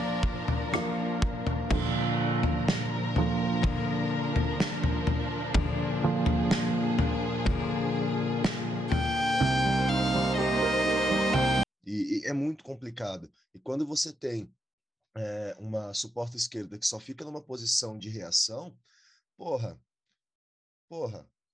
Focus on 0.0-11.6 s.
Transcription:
0.00 1.67 A#2 medium
0.00 0.71 F3 medium
0.00 1.67 F3 medium
0.00 0.73 A#3 medium
0.00 0.74 A#3 soft
0.00 0.74 D4 medium
0.00 0.74 D4 soft
0.00 1.67 D4 medium
0.00 0.75 F4 medium
0.00 0.75 A#4 medium
0.00 1.67 A#4 medium
0.00 0.73 D5 medium
0.23 kick medium
0.48 floor tom medium
0.72 1.71 F3 medium
0.72 1.72 A#3 medium
0.72 1.69 A#3 soft
0.72 1.73 D4 medium
0.72 1.69 D4 soft
0.72 1.69 F4 medium
0.72 1.74 A#4 medium
0.72 cross-stick loud
1.22 kick medium
1.47 floor tom medium
1.69 3.60 A#2 medium
1.69 2.36 A#2 soft
1.69 3.62 D3 medium
1.69 2.36 D3 soft
1.69 3.62 F3 medium
1.69 9.37 F3 medium
1.69 2.36 F3 soft
1.69 3.65 A#3 medium
1.69 9.37 D4 medium
1.69 5.52 A#4 medium
1.69 kick loud
1.69 floor tom loud
1.69 crash medium
1.74 3.65 D4 medium
1.74 3.66 A#4 medium
2.43 floor tom medium
2.68 snare medium
3.16 3.61 A#2 soft
3.16 3.61 D3 soft
3.16 3.61 F3 soft
3.16 floor tom medium
3.62 5.53 A#2 medium
3.62 5.53 D3 medium
3.62 5.54 F3 medium
3.62 5.55 A#3 medium
3.62 kick medium
3.62 floor tom medium
3.66 5.55 D4 medium
3.66 5.56 A#4 medium
4.36 floor tom medium
4.60 snare medium
4.84 floor tom medium
5.07 floor tom medium
5.54 6.98 A#2 medium
5.54 6.98 D3 medium
5.54 6.99 F3 medium
5.54 7.00 A#3 medium
5.54 6.98 D4 medium
5.54 9.37 G#4 medium
5.54 6.98 A#4 medium
5.54 kick loud
5.54 floor tom loud
6.03 6.67 A#2 medium
6.03 6.67 D3 soft
6.03 6.67 F3 medium
6.26 floor tom medium
6.51 snare loud
6.98 7.46 F3 soft
6.98 7.47 A#3 soft
6.98 7.47 D4 soft
6.98 7.46 A#4 soft
6.98 floor tom medium
7.45 9.39 A#2 medium
7.45 9.40 D3 medium
7.45 9.40 F3 medium
7.45 9.92 A#3 medium
7.45 kick medium
7.45 floor tom medium
7.49 9.41 D4 medium
7.49 9.92 A#4 medium
8.44 snare loud
8.91 9.90 G5 loud
8.91 floor tom medium
9.39 11.32 C2 medium
9.39 11.32 C3 medium
9.39 11.63 A#3 medium
9.39 11.63 D#4 medium
9.39 11.63 C5 medium
9.65 10.12 G3 medium
9.89 11.63 D#4 medium
9.89 10.36 F5 medium
10.14 11.09 G3 medium
10.37 10.84 G4 medium
10.37 11.35 D#5 loud
10.62 11.63 A#4 medium
10.86 11.63 G4 medium
11.10 11.56 G3 medium
11.33 11.63 C2 medium
11.33 11.63 C3 medium
11.33 11.63 G5 loud
11.58 11.63 G3 medium

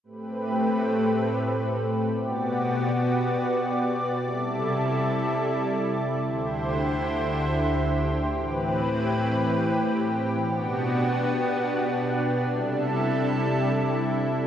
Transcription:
0.04 2.09 A2 medium
0.04 2.09 A3 medium
0.04 2.09 C4 medium
0.04 2.09 G4 medium
0.04 2.09 B4 medium
2.11 4.15 B2 medium
2.11 4.15 B3 medium
2.11 4.15 F#4 medium
2.11 4.15 G4 medium
2.11 6.20 D5 medium
4.17 6.22 C3 medium
4.17 6.22 G3 medium
4.17 6.22 E4 medium
4.17 6.22 A4 medium
6.24 8.29 D2 medium
6.24 8.29 D3 medium
6.24 8.29 E4 medium
6.24 12.41 G4 medium
6.24 8.29 C5 medium
8.31 10.36 A2 medium
8.31 10.36 E3 medium
8.31 10.36 C4 medium
8.31 10.36 B4 medium
10.38 12.43 B2 medium
10.38 12.43 B3 medium
10.38 14.47 D4 medium
10.38 12.43 F#4 medium
12.45 14.47 C3 medium
12.45 14.47 G3 medium
12.45 14.47 E4 medium
12.45 14.47 A4 medium

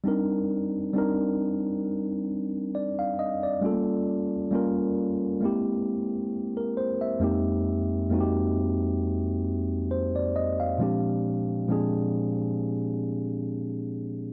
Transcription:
0.04 0.74 G3 medium
0.04 0.75 C4 medium
0.04 0.76 D4 medium
0.04 0.76 D#4 medium
0.08 0.77 A#4 medium
0.94 2.31 G3 medium
0.94 2.31 C4 medium
0.94 2.32 D4 medium
0.94 2.32 D#4 medium
0.98 2.33 A#4 medium
2.75 2.97 D5 soft
2.99 3.18 F5 medium
3.19 3.42 D#5 medium
3.43 3.86 D5 medium
3.61 4.32 G3 medium
3.61 3.70 A3 soft
3.61 4.33 C#4 medium
3.61 4.34 F4 medium
3.66 4.36 A#3 medium
3.66 4.35 A4 medium
4.51 5.41 G3 medium
4.51 5.41 A#3 medium
4.51 5.42 C#4 medium
4.51 5.43 F4 medium
4.55 5.44 A#4 medium
5.41 6.86 G#3 medium
5.41 6.86 A#3 medium
5.41 6.87 C4 medium
5.41 6.87 E4 medium
5.45 6.88 G4 medium
6.57 6.76 A#4 medium
6.77 7.00 C5 medium
7.01 7.44 E5 medium
7.20 7.91 F2 medium
7.20 7.91 G#3 medium
7.20 7.92 A#3 medium
7.20 7.92 C4 medium
7.20 7.92 D#4 medium
7.24 7.93 G4 medium
8.09 9.47 F2 medium
8.09 9.47 G#3 medium
8.09 9.48 A#3 medium
8.09 9.48 C4 medium
8.09 9.49 D#4 medium
8.14 8.20 F#4 medium
8.21 9.52 G4 medium
9.91 10.14 C5 medium
10.16 10.35 D5 medium
10.36 10.58 D#5 medium
10.60 11.02 F5 medium
10.78 11.49 A#2 medium
10.78 11.50 F3 medium
10.78 11.50 G#3 medium
10.78 11.51 C4 medium
10.78 11.51 D4 medium
10.83 11.51 G4 medium
11.68 13.05 A#2 medium
11.68 13.06 F3 medium
11.68 13.06 G#3 medium
11.68 13.06 C4 medium
11.68 13.07 D4 medium
11.72 13.07 G#4 medium

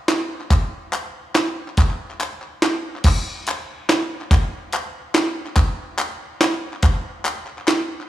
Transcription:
0.08 snare medium
0.08 clap loud
0.08 closed hi-hat medium
0.41 clap soft
0.51 kick loud
0.51 clap medium
0.51 closed hi-hat medium
0.93 clap loud
0.93 closed hi-hat medium
1.35 snare medium
1.35 clap loud
1.35 closed hi-hat medium
1.68 clap soft
1.77 kick loud
1.77 clap medium
1.77 closed hi-hat medium
1.90 clap soft
2.11 clap soft
2.20 clap medium
2.20 closed hi-hat medium
2.42 clap soft
2.62 snare medium
2.62 clap loud
2.62 closed hi-hat medium
2.96 clap soft
3.04 kick loud
3.04 clap loud
3.04 closed hi-hat medium
3.04 crash loud
3.47 clap loud
3.47 closed hi-hat medium
3.89 snare loud
3.89 clap loud
3.89 closed hi-hat medium
4.21 clap soft
4.31 kick loud
4.31 clap loud
4.31 closed hi-hat medium
4.73 clap loud
4.73 closed hi-hat medium
5.15 snare loud
5.15 clap loud
5.15 closed hi-hat medium
5.46 clap soft
5.56 kick loud
5.56 clap loud
5.56 closed hi-hat medium
5.98 clap loud
5.98 closed hi-hat medium
6.41 snare medium
6.41 clap loud
6.41 closed hi-hat medium
6.73 clap soft
6.83 kick loud
6.83 clap loud
6.83 closed hi-hat medium
7.25 clap loud
7.25 closed hi-hat medium
7.47 clap soft
7.58 clap soft
7.68 snare loud
7.68 clap loud
7.68 closed hi-hat medium
8.01 clap soft

